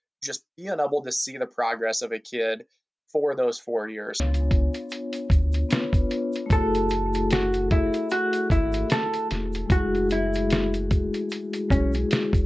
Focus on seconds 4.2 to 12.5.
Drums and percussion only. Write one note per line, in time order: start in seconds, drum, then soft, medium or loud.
4.34 closed hi-hat soft
4.34 shaker soft
4.51 kick medium
4.51 closed hi-hat medium
4.74 closed hi-hat soft
4.74 shaker soft
4.90 closed hi-hat medium
4.90 shaker medium
5.13 closed hi-hat soft
5.13 shaker soft
5.30 kick medium
5.30 closed hi-hat medium
5.30 shaker soft
5.53 closed hi-hat soft
5.53 shaker soft
5.71 snare loud
5.71 closed hi-hat medium
5.71 shaker medium
5.93 kick loud
5.93 closed hi-hat soft
5.93 shaker soft
6.11 closed hi-hat medium
6.32 closed hi-hat soft
6.32 shaker soft
6.50 kick loud
6.50 closed hi-hat medium
6.50 shaker medium
6.74 closed hi-hat soft
6.74 shaker soft
6.89 closed hi-hat medium
6.89 shaker soft
7.14 closed hi-hat medium
7.14 shaker soft
7.30 snare loud
7.30 closed hi-hat medium
7.30 shaker medium
7.54 closed hi-hat soft
7.54 shaker soft
7.71 kick medium
7.71 closed hi-hat medium
7.93 closed hi-hat soft
7.93 shaker soft
8.10 closed hi-hat medium
8.10 shaker medium
8.33 closed hi-hat medium
8.33 shaker medium
8.50 kick medium
8.50 closed hi-hat medium
8.50 shaker medium
8.72 closed hi-hat soft
8.72 shaker soft
8.90 snare loud
8.90 closed hi-hat medium
8.90 shaker medium
9.14 closed hi-hat soft
9.14 shaker soft
9.31 snare soft
9.31 closed hi-hat medium
9.53 closed hi-hat soft
9.53 shaker soft
9.70 kick loud
9.70 closed hi-hat loud
9.70 shaker medium
9.95 closed hi-hat soft
9.95 shaker soft
10.09 closed hi-hat medium
10.09 shaker soft
10.33 closed hi-hat medium
10.33 shaker soft
10.50 snare loud
10.50 closed hi-hat medium
10.50 shaker medium
10.74 closed hi-hat soft
10.74 shaker soft
10.91 kick medium
10.91 closed hi-hat medium
10.91 shaker soft
11.14 closed hi-hat soft
11.14 shaker soft
11.30 closed hi-hat medium
11.30 shaker medium
11.53 closed hi-hat medium
11.53 shaker soft
11.70 kick medium
11.70 closed hi-hat medium
11.70 shaker soft
11.93 closed hi-hat soft
11.93 shaker soft
12.11 snare loud
12.11 closed hi-hat medium
12.11 shaker medium
12.33 kick loud
12.33 closed hi-hat medium
12.33 shaker medium